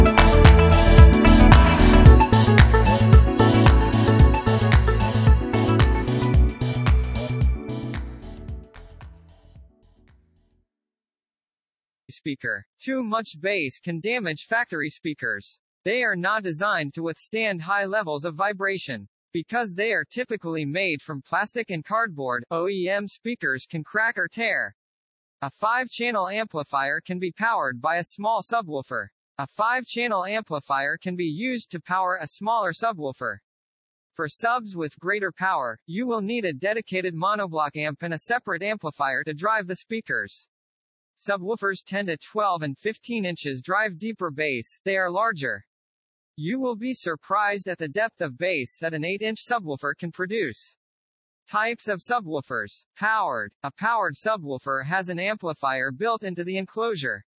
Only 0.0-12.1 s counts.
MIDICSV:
0, 0, Header, 1, 7, 480
1, 0, Start_track
1, 0, Key_signature, 3, "major"
1, 0, Tempo, 535714
1, 1840, Time_signature, 4, 2, 24, 8
1, 10829, End_track
2, 0, Start_track
2, 0, Title_t, "Analog synth lead"
2, 0, Program_c, 0, 81
2, 0, Note_on_c, 0, 69, 102
2, 1601, Note_off_c, 0, 69, 0
2, 10829, End_track
3, 0, Start_track
3, 0, Title_t, "Clean electric guitar"
3, 0, Program_c, 1, 27
3, 50, Note_on_c, 1, 76, 101
3, 83, Note_off_c, 1, 76, 0
3, 162, Note_on_c, 1, 64, 102
3, 226, Note_off_c, 1, 64, 0
3, 289, Note_on_c, 1, 62, 76
3, 373, Note_off_c, 1, 62, 0
3, 528, Note_on_c, 1, 64, 104
3, 584, Note_off_c, 1, 64, 0
3, 639, Note_on_c, 1, 76, 78
3, 705, Note_off_c, 1, 76, 0
3, 878, Note_on_c, 1, 64, 83
3, 918, Note_off_c, 1, 64, 0
3, 1117, Note_on_c, 1, 64, 103
3, 1184, Note_off_c, 1, 64, 0
3, 1249, Note_on_c, 1, 59, 81
3, 1305, Note_off_c, 1, 59, 0
3, 1361, Note_on_c, 1, 64, 83
3, 1458, Note_off_c, 1, 64, 0
3, 1488, Note_on_c, 1, 64, 112
3, 1544, Note_off_c, 1, 64, 0
3, 1733, Note_on_c, 1, 64, 77
3, 1814, Note_off_c, 1, 64, 0
3, 1843, Note_on_c, 1, 69, 76
3, 1907, Note_off_c, 1, 69, 0
3, 1974, Note_on_c, 1, 81, 93
3, 2005, Note_off_c, 1, 81, 0
3, 2083, Note_on_c, 1, 69, 92
3, 2146, Note_off_c, 1, 69, 0
3, 2213, Note_on_c, 1, 68, 66
3, 2294, Note_off_c, 1, 68, 0
3, 2452, Note_on_c, 1, 69, 96
3, 2506, Note_off_c, 1, 69, 0
3, 2563, Note_on_c, 1, 81, 70
3, 2627, Note_off_c, 1, 81, 0
3, 2803, Note_on_c, 1, 69, 76
3, 2841, Note_off_c, 1, 69, 0
3, 3043, Note_on_c, 1, 69, 92
3, 3107, Note_off_c, 1, 69, 0
3, 3170, Note_on_c, 1, 64, 74
3, 3226, Note_off_c, 1, 64, 0
3, 3283, Note_on_c, 1, 69, 75
3, 3379, Note_off_c, 1, 69, 0
3, 3412, Note_on_c, 1, 69, 100
3, 3466, Note_off_c, 1, 69, 0
3, 3651, Note_on_c, 1, 69, 71
3, 3733, Note_off_c, 1, 69, 0
3, 3759, Note_on_c, 1, 69, 74
3, 3824, Note_off_c, 1, 69, 0
3, 3888, Note_on_c, 1, 81, 94
3, 3922, Note_off_c, 1, 81, 0
3, 3999, Note_on_c, 1, 69, 92
3, 4065, Note_off_c, 1, 69, 0
3, 4127, Note_on_c, 1, 68, 66
3, 4211, Note_off_c, 1, 68, 0
3, 4369, Note_on_c, 1, 69, 92
3, 4425, Note_off_c, 1, 69, 0
3, 4479, Note_on_c, 1, 81, 69
3, 4545, Note_off_c, 1, 81, 0
3, 4721, Note_on_c, 1, 69, 76
3, 4760, Note_off_c, 1, 69, 0
3, 4959, Note_on_c, 1, 69, 98
3, 5025, Note_off_c, 1, 69, 0
3, 5090, Note_on_c, 1, 64, 71
3, 5145, Note_off_c, 1, 64, 0
3, 5200, Note_on_c, 1, 69, 74
3, 5298, Note_off_c, 1, 69, 0
3, 5330, Note_on_c, 1, 69, 97
3, 5385, Note_off_c, 1, 69, 0
3, 5571, Note_on_c, 1, 71, 68
3, 5653, Note_off_c, 1, 71, 0
3, 10829, End_track
4, 0, Start_track
4, 0, Title_t, "String section"
4, 0, Program_c, 2, 48
4, 0, Note_on_c, 2, 57, 77
4, 0, Note_on_c, 2, 64, 74
4, 0, Note_on_c, 2, 74, 87
4, 1808, Note_off_c, 2, 57, 0
4, 1819, Note_off_c, 2, 64, 0
4, 1820, Note_off_c, 2, 74, 0
4, 1839, Note_on_c, 2, 66, 68
4, 1839, Note_on_c, 2, 73, 82
4, 1842, Note_on_c, 2, 59, 71
4, 5404, Note_off_c, 2, 66, 0
4, 5404, Note_off_c, 2, 73, 0
4, 5444, Note_on_c, 2, 69, 66
4, 5444, Note_on_c, 2, 86, 81
4, 7325, Note_off_c, 2, 59, 0
4, 7343, Note_off_c, 2, 86, 0
4, 7366, Note_on_c, 2, 76, 79
4, 7367, Note_on_c, 2, 62, 67
4, 9486, Note_off_c, 2, 69, 0
4, 9502, Note_off_c, 2, 62, 0
4, 9502, Note_off_c, 2, 76, 0
4, 10829, End_track
5, 0, Start_track
5, 0, Title_t, "Tine electric piano"
5, 0, Program_c, 3, 4
5, 1005, Note_on_c, 3, 57, 93
5, 1009, Note_on_c, 3, 59, 84
5, 1011, Note_on_c, 3, 62, 81
5, 1015, Note_on_c, 3, 66, 103
5, 1092, Note_off_c, 3, 57, 0
5, 1093, Note_off_c, 3, 59, 0
5, 1094, Note_off_c, 3, 62, 0
5, 1097, Note_off_c, 3, 66, 0
5, 1115, Note_on_c, 3, 57, 82
5, 1120, Note_on_c, 3, 59, 73
5, 1121, Note_on_c, 3, 62, 78
5, 1125, Note_on_c, 3, 64, 94
5, 1571, Note_off_c, 3, 57, 0
5, 1574, Note_off_c, 3, 59, 0
5, 1574, Note_off_c, 3, 62, 0
5, 1576, Note_off_c, 3, 64, 0
5, 1596, Note_on_c, 3, 57, 75
5, 1600, Note_on_c, 3, 59, 69
5, 1603, Note_on_c, 3, 62, 68
5, 1605, Note_on_c, 3, 66, 85
5, 1812, Note_off_c, 3, 57, 0
5, 1814, Note_off_c, 3, 59, 0
5, 1815, Note_off_c, 3, 62, 0
5, 1816, Note_off_c, 3, 66, 0
5, 1838, Note_on_c, 3, 59, 76
5, 1842, Note_on_c, 3, 61, 68
5, 1844, Note_on_c, 3, 64, 67
5, 1848, Note_on_c, 3, 66, 80
5, 1968, Note_off_c, 3, 59, 0
5, 1971, Note_off_c, 3, 61, 0
5, 1971, Note_off_c, 3, 64, 0
5, 1973, Note_off_c, 3, 66, 0
5, 2928, Note_on_c, 3, 59, 89
5, 2930, Note_on_c, 3, 61, 80
5, 2933, Note_on_c, 3, 64, 81
5, 2937, Note_on_c, 3, 66, 95
5, 3013, Note_off_c, 3, 59, 0
5, 3014, Note_off_c, 3, 61, 0
5, 3015, Note_off_c, 3, 64, 0
5, 3018, Note_off_c, 3, 66, 0
5, 3038, Note_on_c, 3, 59, 77
5, 3040, Note_on_c, 3, 61, 71
5, 3043, Note_on_c, 3, 64, 71
5, 3046, Note_on_c, 3, 66, 87
5, 3493, Note_off_c, 3, 59, 0
5, 3494, Note_off_c, 3, 61, 0
5, 3495, Note_off_c, 3, 64, 0
5, 3497, Note_off_c, 3, 66, 0
5, 3517, Note_on_c, 3, 59, 67
5, 3520, Note_on_c, 3, 61, 58
5, 3523, Note_on_c, 3, 64, 60
5, 3526, Note_on_c, 3, 66, 76
5, 3732, Note_off_c, 3, 59, 0
5, 3734, Note_off_c, 3, 61, 0
5, 3735, Note_off_c, 3, 64, 0
5, 3737, Note_off_c, 3, 66, 0
5, 3755, Note_on_c, 3, 59, 70
5, 3758, Note_on_c, 3, 61, 67
5, 3761, Note_on_c, 3, 64, 69
5, 3765, Note_on_c, 3, 66, 82
5, 3887, Note_off_c, 3, 59, 0
5, 3888, Note_off_c, 3, 61, 0
5, 3890, Note_off_c, 3, 64, 0
5, 3892, Note_off_c, 3, 66, 0
5, 4844, Note_on_c, 3, 59, 86
5, 4847, Note_on_c, 3, 61, 72
5, 4849, Note_on_c, 3, 64, 77
5, 4854, Note_on_c, 3, 66, 89
5, 4931, Note_off_c, 3, 59, 0
5, 4932, Note_off_c, 3, 61, 0
5, 4934, Note_off_c, 3, 64, 0
5, 4936, Note_off_c, 3, 66, 0
5, 4956, Note_on_c, 3, 59, 76
5, 4958, Note_on_c, 3, 61, 70
5, 4960, Note_on_c, 3, 64, 70
5, 4964, Note_on_c, 3, 66, 90
5, 5412, Note_off_c, 3, 59, 0
5, 5413, Note_off_c, 3, 61, 0
5, 5414, Note_off_c, 3, 64, 0
5, 5416, Note_off_c, 3, 66, 0
5, 5434, Note_on_c, 3, 57, 67
5, 5439, Note_on_c, 3, 61, 64
5, 5440, Note_on_c, 3, 62, 61
5, 5444, Note_on_c, 3, 66, 72
5, 5651, Note_off_c, 3, 57, 0
5, 5653, Note_off_c, 3, 61, 0
5, 5654, Note_off_c, 3, 62, 0
5, 5656, Note_off_c, 3, 66, 0
5, 5677, Note_on_c, 3, 57, 71
5, 5679, Note_on_c, 3, 61, 66
5, 5682, Note_on_c, 3, 62, 69
5, 5686, Note_on_c, 3, 66, 81
5, 5808, Note_off_c, 3, 57, 0
5, 5809, Note_off_c, 3, 61, 0
5, 5811, Note_off_c, 3, 62, 0
5, 5813, Note_off_c, 3, 66, 0
5, 6765, Note_on_c, 3, 57, 81
5, 6768, Note_on_c, 3, 61, 74
5, 6771, Note_on_c, 3, 62, 77
5, 6772, Note_on_c, 3, 66, 88
5, 6851, Note_off_c, 3, 57, 0
5, 6853, Note_off_c, 3, 61, 0
5, 6854, Note_off_c, 3, 62, 0
5, 6855, Note_off_c, 3, 66, 0
5, 6877, Note_on_c, 3, 57, 77
5, 6879, Note_on_c, 3, 61, 69
5, 6882, Note_on_c, 3, 62, 69
5, 6886, Note_on_c, 3, 64, 86
5, 7333, Note_off_c, 3, 57, 0
5, 7333, Note_off_c, 3, 61, 0
5, 7335, Note_off_c, 3, 62, 0
5, 7337, Note_off_c, 3, 64, 0
5, 7358, Note_on_c, 3, 57, 62
5, 7360, Note_on_c, 3, 59, 57
5, 7364, Note_on_c, 3, 62, 60
5, 7367, Note_on_c, 3, 66, 69
5, 7573, Note_off_c, 3, 57, 0
5, 7574, Note_off_c, 3, 59, 0
5, 7576, Note_off_c, 3, 62, 0
5, 7577, Note_off_c, 3, 66, 0
5, 7597, Note_on_c, 3, 57, 70
5, 7600, Note_on_c, 3, 59, 65
5, 7604, Note_on_c, 3, 62, 62
5, 7605, Note_on_c, 3, 66, 73
5, 7728, Note_off_c, 3, 57, 0
5, 7730, Note_off_c, 3, 59, 0
5, 7732, Note_off_c, 3, 62, 0
5, 7732, Note_off_c, 3, 66, 0
5, 8684, Note_on_c, 3, 57, 78
5, 8687, Note_on_c, 3, 59, 71
5, 8691, Note_on_c, 3, 62, 72
5, 8695, Note_on_c, 3, 66, 90
5, 8771, Note_off_c, 3, 57, 0
5, 8773, Note_off_c, 3, 59, 0
5, 8774, Note_off_c, 3, 62, 0
5, 8776, Note_off_c, 3, 66, 0
5, 8921, Note_on_c, 3, 57, 75
5, 8927, Note_on_c, 3, 59, 68
5, 8934, Note_on_c, 3, 62, 69
5, 8940, Note_on_c, 3, 66, 83
5, 9490, Note_off_c, 3, 57, 0
5, 9492, Note_off_c, 3, 59, 0
5, 9496, Note_off_c, 3, 62, 0
5, 9499, Note_off_c, 3, 66, 0
5, 10829, End_track
6, 0, Start_track
6, 0, Title_t, "Fingered electric bass"
6, 0, Program_c, 4, 33
6, 160, Note_on_c, 4, 28, 107
6, 260, Note_off_c, 4, 28, 0
6, 290, Note_on_c, 4, 28, 76
6, 375, Note_off_c, 4, 28, 0
6, 401, Note_on_c, 4, 40, 104
6, 638, Note_on_c, 4, 28, 81
6, 652, Note_off_c, 4, 40, 0
6, 740, Note_off_c, 4, 28, 0
6, 769, Note_on_c, 4, 28, 97
6, 855, Note_off_c, 4, 28, 0
6, 881, Note_on_c, 4, 40, 82
6, 981, Note_off_c, 4, 40, 0
6, 1119, Note_on_c, 4, 28, 85
6, 1220, Note_off_c, 4, 28, 0
6, 1247, Note_on_c, 4, 28, 90
6, 1362, Note_on_c, 4, 40, 92
6, 1375, Note_off_c, 4, 28, 0
6, 1551, Note_off_c, 4, 40, 0
6, 1599, Note_on_c, 4, 28, 96
6, 1700, Note_off_c, 4, 28, 0
6, 1727, Note_on_c, 4, 28, 89
6, 1813, Note_off_c, 4, 28, 0
6, 1843, Note_on_c, 4, 33, 97
6, 1942, Note_off_c, 4, 33, 0
6, 2080, Note_on_c, 4, 45, 95
6, 2180, Note_off_c, 4, 45, 0
6, 2213, Note_on_c, 4, 45, 76
6, 2297, Note_off_c, 4, 45, 0
6, 2322, Note_on_c, 4, 33, 99
6, 2561, Note_on_c, 4, 45, 77
6, 2574, Note_off_c, 4, 33, 0
6, 2661, Note_off_c, 4, 45, 0
6, 2690, Note_on_c, 4, 45, 84
6, 2775, Note_off_c, 4, 45, 0
6, 2802, Note_on_c, 4, 33, 76
6, 2901, Note_off_c, 4, 33, 0
6, 3040, Note_on_c, 4, 45, 75
6, 3141, Note_off_c, 4, 45, 0
6, 3170, Note_on_c, 4, 45, 82
6, 3282, Note_on_c, 4, 33, 80
6, 3295, Note_off_c, 4, 45, 0
6, 3471, Note_off_c, 4, 33, 0
6, 3521, Note_on_c, 4, 45, 84
6, 3621, Note_off_c, 4, 45, 0
6, 3652, Note_on_c, 4, 45, 80
6, 3736, Note_off_c, 4, 45, 0
6, 3761, Note_on_c, 4, 33, 102
6, 3861, Note_off_c, 4, 33, 0
6, 4001, Note_on_c, 4, 45, 102
6, 4101, Note_off_c, 4, 45, 0
6, 4131, Note_on_c, 4, 45, 77
6, 4216, Note_off_c, 4, 45, 0
6, 4241, Note_on_c, 4, 33, 96
6, 4482, Note_on_c, 4, 45, 77
6, 4495, Note_off_c, 4, 33, 0
6, 4581, Note_off_c, 4, 45, 0
6, 4608, Note_on_c, 4, 45, 89
6, 4694, Note_off_c, 4, 45, 0
6, 4720, Note_on_c, 4, 33, 73
6, 4820, Note_off_c, 4, 33, 0
6, 4958, Note_on_c, 4, 45, 74
6, 5059, Note_off_c, 4, 45, 0
6, 5090, Note_on_c, 4, 45, 77
6, 5200, Note_on_c, 4, 33, 80
6, 5214, Note_off_c, 4, 45, 0
6, 5390, Note_off_c, 4, 33, 0
6, 5439, Note_on_c, 4, 47, 84
6, 5540, Note_off_c, 4, 47, 0
6, 5570, Note_on_c, 4, 47, 76
6, 5655, Note_off_c, 4, 47, 0
6, 5682, Note_on_c, 4, 35, 96
6, 5781, Note_off_c, 4, 35, 0
6, 5923, Note_on_c, 4, 47, 100
6, 6022, Note_off_c, 4, 47, 0
6, 6051, Note_on_c, 4, 47, 76
6, 6136, Note_off_c, 4, 47, 0
6, 6160, Note_on_c, 4, 35, 89
6, 6403, Note_on_c, 4, 47, 78
6, 6416, Note_off_c, 4, 35, 0
6, 6502, Note_off_c, 4, 47, 0
6, 6535, Note_on_c, 4, 47, 88
6, 6618, Note_off_c, 4, 47, 0
6, 6642, Note_on_c, 4, 35, 76
6, 6741, Note_off_c, 4, 35, 0
6, 6885, Note_on_c, 4, 47, 75
6, 6983, Note_off_c, 4, 47, 0
6, 7012, Note_on_c, 4, 47, 74
6, 7121, Note_on_c, 4, 35, 73
6, 7134, Note_off_c, 4, 47, 0
6, 7310, Note_off_c, 4, 35, 0
6, 7363, Note_on_c, 4, 28, 81
6, 7462, Note_off_c, 4, 28, 0
6, 7494, Note_on_c, 4, 28, 72
6, 7577, Note_off_c, 4, 28, 0
6, 7602, Note_on_c, 4, 40, 94
6, 7701, Note_off_c, 4, 40, 0
6, 7843, Note_on_c, 4, 28, 92
6, 7942, Note_off_c, 4, 28, 0
6, 7970, Note_on_c, 4, 28, 72
6, 8055, Note_off_c, 4, 28, 0
6, 8081, Note_on_c, 4, 40, 90
6, 8321, Note_on_c, 4, 28, 68
6, 8334, Note_off_c, 4, 40, 0
6, 8421, Note_off_c, 4, 28, 0
6, 8448, Note_on_c, 4, 28, 83
6, 8534, Note_off_c, 4, 28, 0
6, 8563, Note_on_c, 4, 40, 70
6, 8662, Note_off_c, 4, 40, 0
6, 8800, Note_on_c, 4, 28, 81
6, 8901, Note_off_c, 4, 28, 0
6, 8931, Note_on_c, 4, 28, 70
6, 9016, Note_off_c, 4, 28, 0
6, 9042, Note_on_c, 4, 40, 74
6, 9279, Note_on_c, 4, 28, 86
6, 9293, Note_off_c, 4, 40, 0
6, 9380, Note_off_c, 4, 28, 0
6, 9411, Note_on_c, 4, 28, 81
6, 9496, Note_off_c, 4, 28, 0
6, 10829, End_track
7, 0, Start_track
7, 0, Title_t, "Drums"
7, 53, Note_on_c, 9, 42, 58
7, 143, Note_off_c, 9, 42, 0
7, 162, Note_on_c, 9, 46, 115
7, 165, Note_on_c, 9, 39, 59
7, 252, Note_off_c, 9, 46, 0
7, 255, Note_off_c, 9, 39, 0
7, 291, Note_on_c, 9, 42, 73
7, 380, Note_off_c, 9, 42, 0
7, 400, Note_on_c, 9, 36, 116
7, 402, Note_on_c, 9, 42, 98
7, 412, Note_on_c, 9, 39, 105
7, 490, Note_off_c, 9, 36, 0
7, 491, Note_off_c, 9, 42, 0
7, 501, Note_off_c, 9, 39, 0
7, 647, Note_on_c, 9, 46, 108
7, 736, Note_off_c, 9, 46, 0
7, 772, Note_on_c, 9, 46, 66
7, 862, Note_off_c, 9, 46, 0
7, 879, Note_on_c, 9, 42, 94
7, 880, Note_on_c, 9, 36, 112
7, 969, Note_off_c, 9, 42, 0
7, 970, Note_off_c, 9, 36, 0
7, 1012, Note_on_c, 9, 42, 57
7, 1102, Note_off_c, 9, 42, 0
7, 1130, Note_on_c, 9, 46, 100
7, 1220, Note_off_c, 9, 46, 0
7, 1258, Note_on_c, 9, 42, 65
7, 1348, Note_off_c, 9, 42, 0
7, 1361, Note_on_c, 9, 36, 119
7, 1362, Note_on_c, 9, 42, 99
7, 1368, Note_on_c, 9, 39, 127
7, 1450, Note_off_c, 9, 36, 0
7, 1451, Note_off_c, 9, 42, 0
7, 1458, Note_off_c, 9, 39, 0
7, 1494, Note_on_c, 9, 42, 49
7, 1583, Note_off_c, 9, 42, 0
7, 1603, Note_on_c, 9, 46, 99
7, 1693, Note_off_c, 9, 46, 0
7, 1735, Note_on_c, 9, 42, 66
7, 1825, Note_off_c, 9, 42, 0
7, 1842, Note_on_c, 9, 36, 114
7, 1847, Note_on_c, 9, 42, 83
7, 1932, Note_off_c, 9, 36, 0
7, 1936, Note_off_c, 9, 42, 0
7, 1977, Note_on_c, 9, 42, 59
7, 2066, Note_off_c, 9, 42, 0
7, 2084, Note_on_c, 9, 46, 100
7, 2174, Note_off_c, 9, 46, 0
7, 2209, Note_on_c, 9, 42, 55
7, 2299, Note_off_c, 9, 42, 0
7, 2319, Note_on_c, 9, 42, 90
7, 2321, Note_on_c, 9, 39, 123
7, 2322, Note_on_c, 9, 36, 109
7, 2408, Note_off_c, 9, 42, 0
7, 2410, Note_off_c, 9, 39, 0
7, 2412, Note_off_c, 9, 36, 0
7, 2459, Note_on_c, 9, 42, 48
7, 2549, Note_off_c, 9, 42, 0
7, 2554, Note_on_c, 9, 46, 92
7, 2644, Note_off_c, 9, 46, 0
7, 2688, Note_on_c, 9, 42, 59
7, 2777, Note_off_c, 9, 42, 0
7, 2802, Note_on_c, 9, 36, 115
7, 2805, Note_on_c, 9, 42, 91
7, 2892, Note_off_c, 9, 36, 0
7, 2894, Note_off_c, 9, 42, 0
7, 3036, Note_on_c, 9, 46, 107
7, 3126, Note_off_c, 9, 46, 0
7, 3170, Note_on_c, 9, 46, 65
7, 3260, Note_off_c, 9, 46, 0
7, 3281, Note_on_c, 9, 36, 113
7, 3283, Note_on_c, 9, 42, 88
7, 3289, Note_on_c, 9, 39, 116
7, 3371, Note_off_c, 9, 36, 0
7, 3372, Note_off_c, 9, 42, 0
7, 3379, Note_off_c, 9, 39, 0
7, 3517, Note_on_c, 9, 46, 98
7, 3607, Note_off_c, 9, 46, 0
7, 3651, Note_on_c, 9, 42, 66
7, 3740, Note_off_c, 9, 42, 0
7, 3754, Note_on_c, 9, 42, 84
7, 3761, Note_on_c, 9, 36, 115
7, 3844, Note_off_c, 9, 42, 0
7, 3851, Note_off_c, 9, 36, 0
7, 3890, Note_on_c, 9, 42, 55
7, 3979, Note_off_c, 9, 42, 0
7, 4001, Note_on_c, 9, 46, 98
7, 4090, Note_off_c, 9, 46, 0
7, 4131, Note_on_c, 9, 42, 61
7, 4221, Note_off_c, 9, 42, 0
7, 4234, Note_on_c, 9, 42, 79
7, 4237, Note_on_c, 9, 39, 102
7, 4241, Note_on_c, 9, 36, 111
7, 4324, Note_off_c, 9, 42, 0
7, 4326, Note_off_c, 9, 39, 0
7, 4331, Note_off_c, 9, 36, 0
7, 4367, Note_on_c, 9, 42, 46
7, 4457, Note_off_c, 9, 42, 0
7, 4479, Note_on_c, 9, 46, 100
7, 4568, Note_off_c, 9, 46, 0
7, 4613, Note_on_c, 9, 46, 62
7, 4703, Note_off_c, 9, 46, 0
7, 4717, Note_on_c, 9, 42, 83
7, 4721, Note_on_c, 9, 36, 113
7, 4807, Note_off_c, 9, 42, 0
7, 4810, Note_off_c, 9, 36, 0
7, 4961, Note_on_c, 9, 46, 108
7, 5051, Note_off_c, 9, 46, 0
7, 5094, Note_on_c, 9, 42, 64
7, 5184, Note_off_c, 9, 42, 0
7, 5200, Note_on_c, 9, 39, 110
7, 5201, Note_on_c, 9, 36, 109
7, 5206, Note_on_c, 9, 42, 72
7, 5289, Note_off_c, 9, 39, 0
7, 5291, Note_off_c, 9, 36, 0
7, 5296, Note_off_c, 9, 42, 0
7, 5442, Note_on_c, 9, 46, 96
7, 5532, Note_off_c, 9, 46, 0
7, 5581, Note_on_c, 9, 42, 67
7, 5671, Note_off_c, 9, 42, 0
7, 5681, Note_on_c, 9, 36, 121
7, 5683, Note_on_c, 9, 42, 76
7, 5771, Note_off_c, 9, 36, 0
7, 5773, Note_off_c, 9, 42, 0
7, 5814, Note_on_c, 9, 42, 48
7, 5903, Note_off_c, 9, 42, 0
7, 5922, Note_on_c, 9, 46, 101
7, 6011, Note_off_c, 9, 46, 0
7, 6048, Note_on_c, 9, 42, 57
7, 6137, Note_off_c, 9, 42, 0
7, 6158, Note_on_c, 9, 39, 102
7, 6158, Note_on_c, 9, 42, 73
7, 6161, Note_on_c, 9, 36, 116
7, 6247, Note_off_c, 9, 39, 0
7, 6247, Note_off_c, 9, 42, 0
7, 6250, Note_off_c, 9, 36, 0
7, 6303, Note_on_c, 9, 42, 50
7, 6393, Note_off_c, 9, 42, 0
7, 6408, Note_on_c, 9, 46, 94
7, 6497, Note_off_c, 9, 46, 0
7, 6534, Note_on_c, 9, 42, 55
7, 6624, Note_off_c, 9, 42, 0
7, 6642, Note_on_c, 9, 36, 120
7, 6644, Note_on_c, 9, 42, 76
7, 6731, Note_off_c, 9, 36, 0
7, 6734, Note_off_c, 9, 42, 0
7, 6890, Note_on_c, 9, 46, 97
7, 6979, Note_off_c, 9, 46, 0
7, 7013, Note_on_c, 9, 46, 68
7, 7103, Note_off_c, 9, 46, 0
7, 7122, Note_on_c, 9, 36, 112
7, 7122, Note_on_c, 9, 39, 115
7, 7122, Note_on_c, 9, 42, 76
7, 7211, Note_off_c, 9, 39, 0
7, 7211, Note_off_c, 9, 42, 0
7, 7212, Note_off_c, 9, 36, 0
7, 7365, Note_on_c, 9, 46, 90
7, 7455, Note_off_c, 9, 46, 0
7, 7499, Note_on_c, 9, 42, 52
7, 7588, Note_off_c, 9, 42, 0
7, 7602, Note_on_c, 9, 36, 117
7, 7604, Note_on_c, 9, 42, 83
7, 7692, Note_off_c, 9, 36, 0
7, 7693, Note_off_c, 9, 42, 0
7, 7734, Note_on_c, 9, 42, 49
7, 7824, Note_off_c, 9, 42, 0
7, 7842, Note_on_c, 9, 39, 56
7, 7846, Note_on_c, 9, 46, 96
7, 7932, Note_off_c, 9, 39, 0
7, 7936, Note_off_c, 9, 46, 0
7, 7974, Note_on_c, 9, 42, 62
7, 8063, Note_off_c, 9, 42, 0
7, 8079, Note_on_c, 9, 39, 94
7, 8082, Note_on_c, 9, 36, 112
7, 8087, Note_on_c, 9, 42, 65
7, 8169, Note_off_c, 9, 39, 0
7, 8172, Note_off_c, 9, 36, 0
7, 8176, Note_off_c, 9, 42, 0
7, 8214, Note_on_c, 9, 42, 46
7, 8304, Note_off_c, 9, 42, 0
7, 8318, Note_on_c, 9, 46, 107
7, 8408, Note_off_c, 9, 46, 0
7, 8449, Note_on_c, 9, 46, 63
7, 8539, Note_off_c, 9, 46, 0
7, 8562, Note_on_c, 9, 36, 111
7, 8563, Note_on_c, 9, 42, 75
7, 8651, Note_off_c, 9, 36, 0
7, 8652, Note_off_c, 9, 42, 0
7, 8803, Note_on_c, 9, 46, 93
7, 8892, Note_off_c, 9, 46, 0
7, 8931, Note_on_c, 9, 42, 56
7, 9021, Note_off_c, 9, 42, 0
7, 9036, Note_on_c, 9, 39, 94
7, 9042, Note_on_c, 9, 36, 107
7, 9044, Note_on_c, 9, 42, 78
7, 9126, Note_off_c, 9, 39, 0
7, 9131, Note_off_c, 9, 36, 0
7, 9134, Note_off_c, 9, 42, 0
7, 9282, Note_on_c, 9, 46, 84
7, 9371, Note_off_c, 9, 46, 0
7, 9411, Note_on_c, 9, 42, 58
7, 9501, Note_off_c, 9, 42, 0
7, 10829, End_track
0, 0, End_of_file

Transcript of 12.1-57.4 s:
speaker. Too much bass can damage factory speakers. They are not designed to withstand high levels of vibration. Because they are typically made from plastic and cardboard, OEM speakers can crack or tear. A 5-channel amplifier can be powered by a small subwoofer. A 5-channel amplifier can be used to power a smaller subwoofer. For subs with greater power, you will need a dedicated monoblock amp and a separate amplifier to drive the speakers. Subwoofers 10 to 12 and 15 inches drive deeper bass, they are larger. You will be surprised at the depth of bass that an 8-inch subwoofer can produce. Types of subwoofers. Powered. A powered subwoofer has an amplifier built into the enclosure.